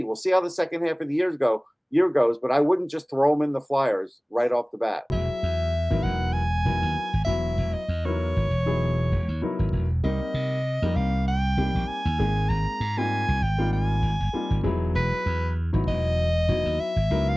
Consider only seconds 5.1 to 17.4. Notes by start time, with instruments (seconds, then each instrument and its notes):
Already playing: grand piano F#3 B3 E4 F#4 G#4
5.12 slap bass E1, soprano saxophone E5
5.43 slap bass E2
5.90 slap bass G#1, grand piano F#3 B3 D#4 E4 A#4
6.03 slap bass E1, soprano saxophone F#5
6.33 soprano saxophone G#5
6.65 slap bass E1, grand piano F#3 B3 D#4 E4 A#4
6.82 slap bass D#2
6.96 muted slap bass stroke
7.13 slap bass G#1
7.25 slap bass E1, grand piano F#3 B3 E4 F#4, soprano saxophone E5
7.58 slap bass E1
7.73 soprano saxophone D#5
7.88 slap bass E2
8.05 grand piano F#3 B3 D#4 E4 A#4, soprano saxophone C#5
8.36 slap bass G#1
8.50 slap bass E1
8.66 grand piano F#3 B3 D#4 E4 G#4
9.12 slap bass E1
9.28 slap bass D#2
9.42 grand piano F#3 B3 D#4 E4 A#4, muted slap bass stroke
9.59 slap bass G#1
9.72 slap bass E1
10.03 slap bass C2, grand piano G3 A#3 C4 D#4 A#4, soprano saxophone D#5
10.34 slap bass C3
10.82 slap bass F2, grand piano G3 A#3 C4 D#4 A#4
10.96 slap bass C2, soprano saxophone F5
11.28 soprano saxophone G5
11.57 slap bass C2, grand piano G3 A#3 C4 D#4 G4
11.75 slap bass A#1
11.88 soprano saxophone G#5, muted slap bass stroke
12.05 slap bass D#2
12.19 slap bass G#1, grand piano G#3 A#3 C4 D#4 G#4
12.49 slap bass G#1, soprano saxophone A#5
12.80 slap bass G#2
12.97 grand piano G3 A#3 C4 D#4 F4, soprano saxophone G#5
13.28 slap bass C2
13.41 slap bass G#1, soprano saxophone G5
13.58 grand piano G3 A#3 C4 D#4 F4
13.73 soprano saxophone G#5
14.02 slap bass G#1
14.20 slap bass G1
14.33 grand piano G3 A#3 C4 D#4 F4
14.50 slap bass G#1
14.63 slap bass E1, grand piano F#3 B3 D#4 E4 G#4
14.95 slap bass E1, soprano saxophone B4
15.26 slap bass E2
15.73 slap bass G#1, grand piano F#3 B3 D#4 E4 F#4
15.87 slap bass E1, soprano saxophone D#5
16.49 slap bass E1, grand piano F#3 B3 D#4 E4 F#4
16.65 slap bass D#2
16.79 soprano saxophone E5, muted slap bass stroke
16.96 slap bass G#1
17.10 slap bass C#2, grand piano F#3 B3 D#4 E4 A#4
17.29 soprano saxophone F5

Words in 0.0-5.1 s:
We'll see how the second half of the years go year goes. But I wouldn't just throw him in the Flyers right off the bat.